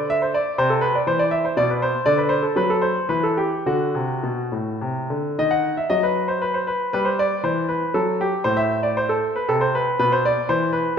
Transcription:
0.00 0.31 D3 medium
0.00 0.11 D5 medium
0.10 0.22 E5 medium
0.22 0.34 C5 medium
0.34 0.55 D5 medium
0.58 0.94 C3 medium
0.58 0.71 C5 medium
0.70 0.83 A4 medium
0.81 0.95 B4 medium
0.95 1.08 D5 medium
1.07 1.43 E3 medium
1.07 1.20 C5 medium
1.19 1.32 D5 medium
1.31 1.45 E5 medium
1.45 1.58 C5 medium
1.57 1.93 B2 medium
1.57 1.70 D5 medium
1.70 1.82 B4 medium
1.82 2.03 C5 medium
2.06 2.43 D3 medium
2.06 2.19 D5 medium
2.18 2.31 B4 medium
2.29 2.43 C5 medium
2.42 2.56 A4 medium
2.56 2.95 F#3 medium
2.56 2.70 B4 medium
2.70 2.84 A4 medium
2.82 3.06 C5 medium
3.09 3.50 E3 medium
3.09 3.24 B4 medium
3.23 3.38 A4 medium
3.37 3.67 G4 medium
3.66 3.94 D3 medium
3.66 4.81 F#4 medium
3.95 4.23 C3 medium
4.23 4.51 B2 medium
4.52 4.80 A2 soft
4.81 5.09 C3 medium
5.10 5.37 D3 soft
5.39 5.76 D#3 medium
5.39 5.52 D#5 medium
5.51 5.78 F#5 medium
5.77 5.91 E5 medium
5.90 6.65 F#3 medium
5.90 6.03 D#5 medium
6.03 6.29 B4 medium
6.28 6.42 C5 medium
6.42 6.55 B4 medium
6.54 6.68 C5 medium
6.67 6.92 B4 medium
6.93 7.31 G3 medium
6.93 7.07 B4 medium
7.05 7.19 C5 medium
7.19 7.41 D5 medium
7.44 7.81 E3 medium
7.44 7.66 C5 medium
7.69 7.95 B4 medium
7.94 8.31 F#3 medium
7.94 8.21 A4 medium
8.21 8.42 G4 medium
8.44 9.18 A2 medium
8.44 8.58 C5 medium
8.57 8.79 E5 medium
8.83 8.96 D5 medium
8.97 9.10 C5 medium
9.09 9.35 A4 medium
9.36 9.48 B4 medium
9.49 9.84 C3 medium
9.49 9.61 A4 medium
9.61 9.73 C5 medium
9.75 9.98 B4 medium
9.99 10.34 B2 medium
9.99 10.11 B4 medium
10.12 10.24 C5 medium
10.25 10.49 D5 medium
10.49 10.84 E3 medium
10.49 10.69 C5 medium
10.73 10.93 B4 medium

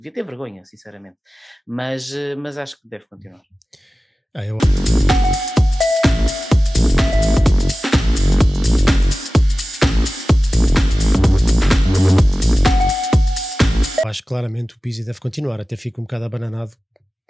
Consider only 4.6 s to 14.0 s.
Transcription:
4.62 4.85 F#1 loud
4.62 kick loud
4.62 closed hi-hat medium
4.62 ride medium
4.62 maracas soft
4.77 closed hi-hat medium
4.86 4.98 A1 loud
4.86 open hi-hat loud
4.86 maracas loud
5.00 5.32 F#1 medium
5.00 maracas soft
5.10 5.19 F#5 medium
5.10 kick loud
5.10 snare loud
5.10 closed hi-hat medium
5.10 ride medium
5.10 maracas medium
5.24 5.30 F#5 medium
5.24 maracas soft
5.33 open hi-hat loud
5.33 maracas loud
5.48 closed hi-hat medium
5.48 maracas soft
5.57 kick loud
5.57 closed hi-hat medium
5.57 ride medium
5.57 maracas medium
5.72 maracas soft
5.80 6.18 E5 loud
5.80 open hi-hat loud
5.80 maracas medium
5.96 maracas soft
6.04 6.26 A1 medium
6.04 kick loud
6.04 snare loud
6.04 closed hi-hat medium
6.04 ride medium
6.04 maracas medium
6.28 open hi-hat loud
6.28 maracas medium
6.42 maracas soft
6.51 kick loud
6.51 closed hi-hat medium
6.51 ride medium
6.51 maracas medium
6.65 closed hi-hat medium
6.65 maracas soft
6.75 6.87 A1 loud
6.75 open hi-hat loud
6.75 maracas loud
6.89 6.97 E1 loud
6.89 maracas soft
6.99 7.11 F#1 loud
6.99 7.08 E5 medium
6.99 kick loud
6.99 snare loud
6.99 closed hi-hat medium
6.99 ride medium
6.99 maracas medium
7.12 7.34 G#1 loud
7.12 7.19 E5 medium
7.12 closed hi-hat soft
7.12 maracas soft
7.22 open hi-hat loud
7.22 maracas medium
7.37 7.68 F#1 loud
7.37 kick medium
7.37 closed hi-hat medium
7.37 maracas soft
7.46 kick loud
7.46 closed hi-hat medium
7.46 ride medium
7.46 maracas medium
7.60 closed hi-hat soft
7.60 maracas soft
7.69 open hi-hat loud
7.69 maracas loud
7.84 snare soft
7.84 maracas soft
7.93 8.15 A1 loud
7.93 kick loud
7.93 snare loud
7.93 closed hi-hat medium
7.93 ride medium
7.93 maracas medium
8.16 8.39 F#1 loud
8.16 open hi-hat loud
8.16 maracas medium
8.32 maracas soft
8.40 8.63 F#1 loud
8.40 kick loud
8.40 closed hi-hat medium
8.40 ride medium
8.40 maracas medium
8.55 closed hi-hat medium
8.64 8.76 A1 loud
8.64 open hi-hat loud
8.64 maracas loud
8.78 9.10 F#1 medium
8.78 maracas soft
8.88 kick loud
8.88 snare loud
8.88 closed hi-hat medium
8.88 ride medium
8.88 maracas medium
9.02 maracas soft
9.11 open hi-hat loud
9.11 maracas medium
9.26 closed hi-hat medium
9.26 maracas soft
9.35 kick loud
9.35 closed hi-hat medium
9.35 ride medium
9.35 maracas medium
9.50 maracas soft
9.59 open hi-hat loud
9.59 maracas medium
9.73 maracas soft
9.82 10.04 A1 loud
9.82 kick loud
9.82 snare loud
9.82 closed hi-hat medium
9.82 ride medium
9.82 maracas medium
10.06 open hi-hat loud
10.06 maracas medium
10.20 maracas soft
10.29 kick loud
10.29 closed hi-hat medium
10.29 ride medium
10.29 maracas medium
10.43 closed hi-hat medium
10.43 maracas soft
10.53 10.65 A1 loud
10.53 open hi-hat loud
10.53 maracas loud
10.67 10.75 E1 loud
10.67 maracas soft
10.77 10.89 F#1 loud
10.77 kick loud
10.77 snare loud
10.77 closed hi-hat medium
10.77 ride medium
10.77 maracas medium
10.91 11.12 G#1 loud
10.91 closed hi-hat soft
10.91 maracas soft
11.00 open hi-hat loud
11.00 maracas medium
11.15 11.36 F#2 medium
11.15 kick medium
11.15 closed hi-hat medium
11.15 maracas soft
11.24 kick loud
11.24 closed hi-hat medium
11.24 ride medium
11.24 maracas medium
11.38 11.59 A1 loud
11.38 closed hi-hat soft
11.38 maracas soft
11.48 open hi-hat loud
11.48 maracas loud
11.62 11.83 F#1 loud
11.62 snare soft
11.62 maracas soft
11.71 kick loud
11.71 snare loud
11.71 closed hi-hat medium
11.71 ride medium
11.71 maracas soft
11.85 12.17 F#2 medium
11.95 open hi-hat loud
11.95 maracas loud
12.09 maracas soft
12.18 12.41 F#1 loud
12.18 kick loud
12.18 closed hi-hat medium
12.18 ride medium
12.18 maracas medium
12.33 closed hi-hat medium
12.42 12.54 A1 medium
12.42 open hi-hat loud
12.42 maracas medium
12.56 12.88 F#1 loud
12.56 maracas soft
12.66 12.75 F#5 medium
12.66 kick loud
12.66 snare loud
12.66 closed hi-hat medium
12.66 ride medium
12.66 maracas medium
12.80 12.86 F#5 medium
12.80 maracas soft
12.89 open hi-hat medium
12.89 maracas medium
13.04 closed hi-hat medium
13.04 maracas soft
13.13 kick loud
13.13 closed hi-hat medium
13.13 ride medium
13.13 maracas medium
13.27 maracas soft
13.36 open hi-hat loud
13.36 maracas medium
13.51 maracas soft
13.60 13.82 A1 loud
13.60 kick loud
13.60 snare loud
13.60 closed hi-hat medium
13.60 ride medium
13.60 maracas soft
13.84 open hi-hat loud
13.84 maracas medium
13.98 14.03 E5 loud
13.98 maracas soft

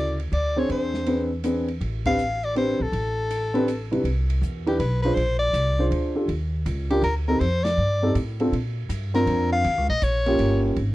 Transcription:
0.00 0.28 D2 medium
0.00 0.14 C#3 medium
0.00 0.14 E4 soft
0.00 0.14 F#4 medium
0.00 0.14 A4 medium
0.00 0.19 D5 medium
0.20 ride soft
0.32 0.67 D2 medium
0.32 0.60 D5 medium
0.32 ride medium
0.56 1.04 C4 medium
0.56 1.04 D4 medium
0.56 1.04 G#4 medium
0.56 1.04 C5 medium
0.56 0.70 C#5 medium
0.69 1.77 E2 medium
0.69 1.28 C5 medium
0.69 ride medium
0.94 snare soft
1.06 1.29 C4 medium
1.06 1.29 D4 medium
1.06 1.29 G#4 soft
1.06 1.29 B4 medium
1.06 ride medium
1.44 1.66 C4 medium
1.44 1.66 D4 soft
1.44 1.66 G#4 medium
1.44 1.66 B4 medium
1.44 hi-hat pedal medium
1.44 ride medium
1.68 ride soft
1.81 2.76 A1 medium
1.81 ride medium
2.05 2.17 C4 medium
2.05 2.17 D4 medium
2.05 2.18 G4 medium
2.05 2.18 B4 medium
2.05 2.46 F5 loud
2.05 kick medium
2.05 ride medium
2.18 hi-hat pedal medium
2.43 2.57 D5 medium
2.43 ride soft
2.56 2.78 C4 medium
2.56 2.78 D4 medium
2.56 2.78 G4 medium
2.56 2.78 B4 medium
2.56 2.84 C5 medium
2.56 ride medium
2.80 2.92 A#1 medium
2.80 3.93 A4 medium
2.92 4.01 A1 medium
2.92 ride medium
3.30 hi-hat pedal medium
3.30 ride medium
3.54 3.66 C4 medium
3.54 3.66 D4 medium
3.54 3.66 G4 medium
3.54 3.67 B4 medium
3.54 ride soft
3.68 hi-hat pedal medium
3.68 ride medium
3.91 4.04 C3 medium
3.91 4.03 D4 soft
3.91 4.04 E4 medium
3.91 4.04 G4 soft
3.91 4.04 B4 medium
3.91 ride soft
4.04 4.41 C2 medium
4.04 ride medium
4.30 ride medium
4.42 4.78 E2 medium
4.42 hi-hat pedal medium
4.66 4.78 D4 medium
4.66 4.78 E4 medium
4.66 4.79 G4 medium
4.66 4.79 B4 medium
4.66 ride soft
4.79 5.15 B1 medium
4.79 5.02 B4 medium
4.79 ride medium
5.02 5.16 D4 medium
5.02 5.16 F4 medium
5.02 5.16 G#4 medium
5.02 5.16 B4 medium
5.02 5.17 C5 medium
5.02 ride soft
5.14 5.53 A#1 medium
5.14 5.38 C5 medium
5.14 ride medium
5.39 5.87 D5 loud
5.53 5.90 C2 medium
5.53 hi-hat pedal medium
5.53 ride medium
5.79 6.14 D4 medium
5.79 6.14 F4 medium
5.79 6.14 G#4 medium
5.79 6.14 C5 medium
5.91 6.27 D2 medium
5.91 ride medium
6.15 6.27 D4 medium
6.15 6.27 F4 medium
6.15 6.28 G4 medium
6.15 6.28 A4 medium
6.28 6.65 D#2 medium
6.28 ride medium
6.66 7.02 C#2 medium
6.66 hi-hat pedal medium
6.66 ride medium
6.90 7.02 D4 medium
6.90 7.02 F4 medium
6.90 7.03 G4 medium
6.90 7.03 A#4 medium
6.90 ride soft
7.03 7.39 D2 medium
7.03 7.15 A#4 medium
7.03 ride medium
7.28 7.40 C4 medium
7.28 7.40 D#4 medium
7.28 7.40 G4 medium
7.28 7.40 A4 medium
7.28 7.41 A#4 medium
7.40 7.77 F2 medium
7.40 7.65 C5 medium
7.40 ride medium
7.64 8.15 D5 loud
7.64 snare medium
7.64 ride medium
7.78 8.14 G2 medium
8.02 8.14 C4 medium
8.02 8.14 D#4 medium
8.02 8.14 G4 medium
8.02 8.15 A4 medium
8.15 8.51 A2 medium
8.15 hi-hat pedal medium
8.15 ride medium
8.40 8.52 C4 medium
8.40 8.52 D4 medium
8.40 8.52 F4 medium
8.40 8.52 A4 medium
8.40 ride soft
8.52 8.88 A#2 medium
8.52 ride medium
8.89 9.26 G2 medium
8.89 hi-hat pedal medium
8.89 ride medium
9.14 9.62 C4 medium
9.14 9.62 D4 medium
9.14 9.62 F4 medium
9.14 9.62 A#4 medium
9.14 9.49 A#4 medium
9.14 snare soft
9.14 ride soft
9.26 9.63 F2 medium
9.26 ride medium
9.52 9.87 F5 loud
9.64 9.77 D#2 medium
9.64 ride medium
9.77 9.88 C#2 medium
9.89 10.01 A#1 medium
9.89 10.05 D#5 medium
10.02 10.38 A#1 medium
10.02 10.64 C#5 medium
10.02 hi-hat pedal medium
10.02 ride medium
10.26 10.74 A#3 medium
10.26 10.74 C#4 medium
10.26 10.74 F4 medium
10.26 10.75 G4 medium
10.26 ride soft
10.39 10.76 G1 medium
10.39 ride medium
10.76 10.94 G#1 medium
10.76 ride medium

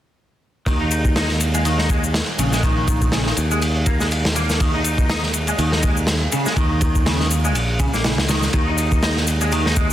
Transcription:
0.66 2.20 D#2 medium
0.66 0.79 D#3 medium
0.66 kick medium
0.66 ride medium
0.66 shaker soft
0.81 1.15 D#4 medium
0.91 ride medium
0.91 shaker medium
1.05 kick medium
1.05 shaker soft
1.16 1.28 D#4 medium
1.16 snare loud
1.16 ride medium
1.16 shaker soft
1.29 snare soft
1.41 ride medium
1.41 shaker medium
1.54 1.64 G#3 medium
1.54 ride soft
1.54 shaker soft
1.65 1.78 D#3 medium
1.65 ride medium
1.65 shaker soft
1.78 1.89 D#4 medium
1.78 snare soft
1.89 2.03 G#3 medium
1.89 kick medium
1.89 ride medium
1.89 shaker medium
2.04 shaker soft
2.14 snare loud
2.14 ride medium
2.14 shaker soft
2.39 3.31 A#1 medium
2.39 2.51 C#3 medium
2.39 ride medium
2.39 shaker medium
2.52 2.63 G#3 medium
2.52 snare soft
2.52 shaker soft
2.63 3.12 D#3 medium
2.63 kick loud
2.63 ride medium
2.63 shaker soft
2.88 kick medium
2.88 ride medium
2.88 shaker medium
3.02 kick medium
3.02 shaker soft
3.12 3.25 C#3 medium
3.12 snare loud
3.12 ride medium
3.12 shaker soft
3.27 3.32 D#3 medium
3.27 snare soft
3.37 5.53 D#2 medium
3.37 ride medium
3.37 shaker medium
3.51 3.61 G#3 medium
3.51 shaker soft
3.62 ride medium
3.62 shaker soft
3.86 3.99 A#3 medium
3.86 kick medium
3.86 ride medium
3.86 shaker medium
4.00 4.06 G#3 medium
4.00 snare soft
4.00 shaker soft
4.11 ride medium
4.11 shaker soft
4.25 snare loud
4.36 4.59 A#3 medium
4.36 ride medium
4.36 shaker medium
4.49 snare soft
4.49 shaker soft
4.60 4.73 D#3 medium
4.60 kick loud
4.60 ride medium
4.60 shaker soft
4.74 5.09 D#4 medium
4.84 ride medium
4.84 shaker medium
4.98 kick medium
4.98 shaker soft
5.09 5.22 D#4 medium
5.09 snare loud
5.09 ride medium
5.09 shaker soft
5.23 snare soft
5.33 ride medium
5.33 shaker medium
5.47 5.58 G#3 medium
5.47 ride soft
5.47 shaker soft
5.58 6.26 D#2 medium
5.58 5.71 D#3 loud
5.58 ride medium
5.58 shaker soft
5.72 5.82 D#4 medium
5.72 snare soft
5.83 5.96 G#3 medium
5.83 kick medium
5.83 ride medium
5.83 shaker medium
5.97 shaker soft
6.07 snare loud
6.07 ride medium
6.07 shaker soft
6.32 6.45 C#3 medium
6.32 ride medium
6.32 shaker medium
6.46 6.56 G#3 medium
6.46 snare soft
6.46 shaker soft
6.57 7.55 D#2 medium
6.57 7.05 D#3 medium
6.57 kick loud
6.57 ride medium
6.57 shaker soft
6.81 kick medium
6.81 ride medium
6.81 shaker medium
6.95 kick medium
6.95 shaker soft
7.06 7.18 C#3 medium
7.06 snare loud
7.06 ride medium
7.06 shaker soft
7.20 7.26 D#3 medium
7.20 snare soft
7.31 ride medium
7.31 shaker medium
7.44 7.54 G#3 medium
7.44 shaker soft
7.55 8.18 A#1 medium
7.55 ride medium
7.55 shaker soft
7.80 7.87 C#3 medium
7.80 kick medium
7.80 ride medium
7.80 shaker medium
7.93 8.03 A#3 medium
7.93 snare soft
7.93 shaker soft
8.04 8.17 C#3 medium
8.04 snare loud
8.04 ride medium
8.04 shaker soft
8.18 8.48 C#2 medium
8.18 snare loud
8.29 8.41 D#3 medium
8.29 snare loud
8.29 ride medium
8.29 shaker medium
8.42 snare soft
8.42 shaker soft
8.53 9.92 D#2 medium
8.53 8.66 D#3 medium
8.53 kick loud
8.53 ride medium
8.53 shaker soft
8.67 9.01 D#4 medium
8.78 ride medium
8.78 shaker medium
8.92 kick medium
8.92 shaker soft
9.03 9.15 D#4 medium
9.03 snare loud
9.03 ride medium
9.03 shaker soft
9.17 snare soft
9.27 ride medium
9.27 shaker medium
9.41 9.51 G#3 medium
9.41 ride soft
9.41 shaker soft
9.52 9.64 D#3 medium
9.52 ride medium
9.52 shaker soft
9.66 9.76 D#4 medium
9.66 snare soft
9.76 9.90 G#3 medium
9.76 kick medium
9.76 ride medium
9.76 shaker medium

